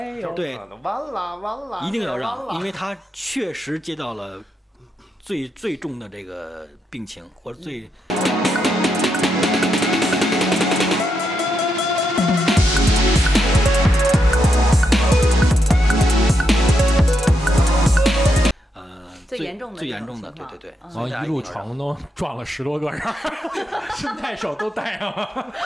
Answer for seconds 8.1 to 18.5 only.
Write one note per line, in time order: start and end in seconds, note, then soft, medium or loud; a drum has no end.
8.10 8.42 F#3 medium
8.10 8.43 A3 medium
8.10 8.43 D#4 medium
8.10 8.44 G#4 medium
8.10 9.22 B4 medium
8.10 8.41 F#5 medium
8.10 10.96 F#5 medium
8.10 9.22 D#6 medium
8.10 riser medium
8.16 8.43 B1 loud
8.16 8.43 F#3 medium
8.16 8.43 A3 medium
8.16 8.43 C#4 medium
8.16 8.43 D#4 medium
8.16 8.43 F#4 medium
8.16 closed hi-hat soft
8.21 closed hi-hat medium
8.25 snare medium
8.25 closed hi-hat medium
8.43 8.63 B1 medium
8.43 8.61 F#3 medium
8.43 8.63 F#3 medium
8.43 8.63 A3 medium
8.43 8.63 C#4 medium
8.43 8.63 D#4 medium
8.43 8.64 D#4 medium
8.43 8.64 G#4 loud
8.43 8.63 B4 medium
8.43 snare medium
8.43 open hi-hat loud
8.56 high woodblock medium
8.63 8.93 B1 loud
8.63 9.20 F#3 medium
8.63 8.92 F#3 loud
8.63 9.21 A3 medium
8.63 8.92 A3 medium
8.63 8.92 C#4 medium
8.63 8.92 D#4 medium
8.63 9.22 D#4 medium
8.63 8.92 G#4 loud
8.63 9.22 G#4 medium
8.63 9.20 F#5 medium
8.63 snare medium
8.63 closed hi-hat medium
8.84 snare medium
8.84 closed hi-hat medium
8.95 9.22 B1 loud
8.95 9.21 F#3 medium
8.95 9.21 A3 medium
8.95 9.21 C#4 medium
8.95 9.21 D#4 medium
8.95 9.21 F#4 medium
8.95 closed hi-hat soft
8.99 closed hi-hat medium
9.04 snare medium
9.04 closed hi-hat medium
9.15 closed hi-hat soft
9.15 high woodblock medium
9.19 9.40 F#3 loud
9.19 9.41 A3 medium
9.19 closed hi-hat medium
9.23 9.41 A1 loud
9.23 9.42 F#3 medium
9.23 10.98 A3 medium
9.23 9.42 A3 medium
9.23 9.42 C#4 medium
9.23 9.42 E4 medium
9.23 9.43 G#4 loud
9.23 9.42 B4 loud
9.23 10.98 G#5 medium
9.23 10.98 E6 medium
9.23 snare medium
9.23 closed hi-hat medium
9.41 9.79 F#3 medium
9.41 9.71 F#3 medium
9.41 9.80 A3 medium
9.41 9.71 A3 medium
9.41 9.71 C#4 medium
9.41 9.71 E4 medium
9.41 9.81 E4 medium
9.41 9.71 G#4 loud
9.41 9.81 F#5 medium
9.41 snare loud
9.41 closed hi-hat medium
9.45 9.82 G#4 medium
9.54 snare medium
9.63 snare medium
9.63 closed hi-hat medium
9.63 high woodblock medium
9.73 9.81 F#3 medium
9.73 9.81 A3 medium
9.73 9.81 C#4 medium
9.73 9.81 E4 medium
9.73 9.81 F#4 medium
9.73 snare medium
9.73 closed hi-hat soft
9.78 10.18 F#3 medium
9.78 10.20 A3 medium
9.78 closed hi-hat medium
9.82 10.10 F#3 medium
9.82 10.10 A3 medium
9.82 10.10 C#4 medium
9.82 10.10 E4 medium
9.82 10.20 E4 medium
9.82 10.10 G#4 loud
9.82 10.21 G#4 medium
9.82 10.20 F#5 medium
9.82 snare medium
9.82 closed hi-hat medium
9.93 snare medium
10.02 snare loud
10.02 open hi-hat medium
10.13 10.20 F#3 medium
10.13 10.20 A3 medium
10.13 10.20 C#4 medium
10.13 10.20 E4 medium
10.13 10.20 F#4 medium
10.13 snare medium
10.13 high woodblock medium
10.19 10.57 F#3 medium
10.19 10.49 F#3 loud
10.19 10.59 A3 medium
10.19 10.49 A3 medium
10.19 10.49 C#4 medium
10.19 10.49 E4 medium
10.19 10.60 E4 medium
10.19 10.49 G#4 loud
10.19 10.60 G#4 medium
10.19 10.59 F#5 medium
10.19 snare loud
10.19 closed hi-hat medium
10.32 snare medium
10.41 snare loud
10.41 closed hi-hat medium
10.52 10.59 A1 loud
10.52 10.59 F#3 medium
10.52 10.59 A3 medium
10.52 10.59 C#4 medium
10.52 10.59 E4 medium
10.52 10.59 F#4 medium
10.52 snare medium
10.52 closed hi-hat soft
10.56 10.97 F#3 medium
10.56 10.98 A3 medium
10.56 closed hi-hat medium
10.61 10.89 A2 loud
10.61 10.88 F#3 loud
10.61 10.88 A3 medium
10.61 10.88 C#4 medium
10.61 10.88 E4 medium
10.61 10.99 E4 medium
10.61 10.88 G#4 loud
10.61 10.99 G#4 medium
10.61 10.98 F#5 medium
10.61 snare loud
10.61 closed hi-hat medium
10.71 snare medium
10.71 closed hi-hat soft
10.76 closed hi-hat medium
10.80 snare loud
10.80 closed hi-hat medium
10.91 10.98 F#3 medium
10.91 10.98 A3 medium
10.91 10.98 C#4 medium
10.91 10.98 E4 medium
10.91 10.98 F#4 medium
10.91 snare medium
11.00 11.18 F5 medium
11.19 11.38 F5 medium
11.39 11.57 F5 medium
11.59 11.77 F5 medium
11.78 11.97 F5 loud
11.98 12.16 F5 medium
12.18 12.36 F5 medium
12.18 high tom medium
12.28 high tom medium
12.37 12.55 F5 loud
12.48 snare medium
12.57 12.85 F#1 medium
12.57 12.85 F#3 loud
12.57 12.85 A3 medium
12.57 12.85 C#4 loud
12.57 12.85 E4 medium
12.57 12.85 G#4 loud
12.57 14.12 A4 medium
12.57 13.12 F#5 medium
12.57 15.48 F#5 medium
12.57 14.12 G#5 medium
12.57 14.12 E6 loud
12.57 kick loud
12.57 closed hi-hat medium
12.57 crash loud
12.57 downlifter medium
12.76 closed hi-hat medium
12.76 high woodblock medium
12.87 13.14 F#1 loud
12.87 13.13 F#3 medium
12.87 13.13 A3 medium
12.87 13.13 C#4 medium
12.87 13.13 E4 medium
12.87 13.13 F#4 medium
12.87 closed hi-hat medium
12.96 closed hi-hat medium
13.16 13.53 F#1 medium
13.16 13.53 F#3 medium
13.16 13.53 A3 medium
13.16 13.53 C#4 medium
13.16 13.53 E4 medium
13.16 13.53 B4 medium
13.16 kick medium
13.16 open hi-hat medium
13.26 high woodblock medium
13.35 snare loud
13.35 closed hi-hat medium
13.55 13.63 F#1 loud
13.55 13.63 F#3 loud
13.55 13.63 A3 loud
13.55 13.63 C#4 loud
13.55 13.63 E4 medium
13.55 13.63 G#4 loud
13.55 closed hi-hat medium
13.66 13.83 F#1 medium
13.66 13.83 F#3 medium
13.66 13.83 A3 medium
13.66 13.83 C#4 medium
13.66 13.83 E4 medium
13.66 13.83 F#4 medium
13.66 13.79 C#5 medium
13.66 closed hi-hat medium
13.74 closed hi-hat medium
13.85 13.91 F#1 medium
13.85 13.93 F#3 loud
13.85 13.93 A3 medium
13.85 13.93 C#4 medium
13.85 13.93 E4 medium
13.85 13.93 A4 loud
13.85 kick loud
13.94 14.01 C#5 medium
13.94 closed hi-hat soft
13.99 closed hi-hat medium
14.05 14.10 C#5 medium
14.05 closed hi-hat medium
14.09 closed hi-hat medium
14.14 14.42 B1 loud
14.14 14.41 F#3 loud
14.14 14.41 A3 medium
14.14 14.41 B3 medium
14.14 14.41 D#4 medium
14.14 14.41 A4 loud
14.14 14.28 B4 loud
14.14 15.50 B4 medium
14.14 15.50 A5 medium
14.14 15.50 D#6 loud
14.14 kick loud
14.14 closed hi-hat medium
14.33 closed hi-hat medium
14.33 high woodblock medium
14.44 14.71 B1 loud
14.44 14.70 F#3 medium
14.44 14.70 A3 medium
14.44 14.70 B3 medium
14.44 14.70 D#4 medium
14.44 14.70 G#4 medium
14.44 closed hi-hat medium
14.53 closed hi-hat medium
14.72 15.10 B1 loud
14.72 15.10 F#3 medium
14.72 15.10 A3 medium
14.72 15.10 B3 medium
14.72 kick medium
14.72 open hi-hat medium
14.83 high woodblock medium
14.92 snare loud
14.92 closed hi-hat medium
15.12 15.20 B1 loud
15.12 15.20 F#3 loud
15.12 15.20 A3 medium
15.12 15.20 B3 medium
15.12 15.20 D#4 loud
15.12 15.20 A4 loud
15.12 15.42 B4 medium
15.12 closed hi-hat medium
15.22 15.40 B1 loud
15.22 15.39 F#3 medium
15.22 15.39 A3 medium
15.22 15.39 B3 medium
15.22 15.39 D#4 medium
15.22 15.39 G#4 medium
15.22 closed hi-hat medium
15.31 closed hi-hat medium
15.42 15.48 B1 loud
15.42 15.50 F#3 medium
15.42 15.50 A3 medium
15.42 15.50 B3 medium
15.42 15.50 D#4 medium
15.42 15.50 B4 loud
15.42 high woodblock medium
15.51 17.26 A4 medium
15.51 17.26 F#5 medium
15.51 17.26 G#5 medium
15.51 17.26 E6 loud
15.51 kick loud
15.51 closed hi-hat medium
15.56 closed hi-hat medium
15.62 closed hi-hat medium
15.66 closed hi-hat medium
15.70 15.99 A1 loud
15.70 15.98 F#3 loud
15.70 15.98 A3 medium
15.70 15.98 C#4 medium
15.70 15.98 E4 medium
15.70 15.98 G#4 loud
15.70 16.26 F#5 medium
15.70 kick loud
15.70 closed hi-hat medium
15.90 closed hi-hat medium
15.90 high woodblock medium
16.01 16.28 A1 loud
16.01 16.27 F#3 medium
16.01 16.27 A3 medium
16.01 16.27 C#4 medium
16.01 16.27 E4 medium
16.01 16.27 F#4 medium
16.01 closed hi-hat medium
16.10 closed hi-hat medium
16.29 16.67 A1 loud
16.29 16.66 F#3 medium
16.29 16.66 A3 medium
16.29 16.66 C#4 medium
16.29 16.66 E4 medium
16.29 16.66 B4 medium
16.29 kick medium
16.29 open hi-hat medium
16.40 high woodblock medium
16.49 snare loud
16.49 closed hi-hat medium
16.69 16.77 A1 loud
16.69 16.77 F#3 loud
16.69 16.77 A3 medium
16.69 16.77 C#4 loud
16.69 16.77 E4 loud
16.69 16.77 G#4 loud
16.69 closed hi-hat medium
16.79 16.97 A1 loud
16.79 16.96 F#3 medium
16.79 16.96 A3 medium
16.79 16.96 C#4 medium
16.79 16.96 E4 medium
16.79 16.96 F#4 medium
16.79 16.93 C#5 medium
16.79 closed hi-hat medium
16.88 closed hi-hat medium
16.99 17.05 A1 loud
16.99 17.07 F#3 medium
16.99 17.07 A3 medium
16.99 17.07 C#4 medium
16.99 17.07 E4 medium
16.99 17.07 A4 loud
16.99 kick loud
17.08 17.23 B4 loud
17.08 closed hi-hat medium
17.13 closed hi-hat medium
17.19 closed hi-hat soft
17.23 closed hi-hat medium
17.27 17.56 G#1 loud
17.27 17.55 F3 loud
17.27 17.55 B3 medium
17.27 17.55 C#4 loud
17.27 17.55 D#4 loud
17.27 17.55 G#4 loud
17.27 18.51 C#5 medium
17.27 18.51 F5 medium
17.27 18.51 B5 medium
17.27 18.51 D#6 loud
17.27 kick loud
17.27 closed hi-hat medium
17.47 closed hi-hat medium
17.47 high woodblock medium
17.58 17.84 G#1 loud
17.58 17.84 F3 medium
17.58 17.84 B3 medium
17.58 17.84 C#4 medium
17.58 17.84 D#4 medium
17.58 17.84 F4 medium
17.58 closed hi-hat medium
17.67 closed hi-hat medium
17.86 18.24 G#1 loud
17.86 18.23 F3 medium
17.86 18.23 B3 medium
17.86 18.23 C#4 medium
17.86 18.23 D#4 medium
17.86 18.23 C#5 medium
17.86 kick medium
17.86 open hi-hat medium
17.97 18.24 C#5 medium
17.97 high woodblock medium
18.06 snare loud
18.06 closed hi-hat medium
18.25 18.34 G#1 medium
18.25 18.34 F3 loud
18.25 18.34 B3 loud
18.25 18.34 C#4 loud
18.25 18.34 D#4 medium
18.25 18.34 G#4 loud
18.25 18.51 D#5 medium
18.25 closed hi-hat medium
18.36 18.51 G#1 medium
18.36 18.51 F3 medium
18.36 18.51 B3 medium
18.36 18.51 C#4 medium
18.36 18.51 D#4 medium
18.36 18.51 F4 medium
18.36 closed hi-hat medium
18.45 snare medium
18.45 closed hi-hat medium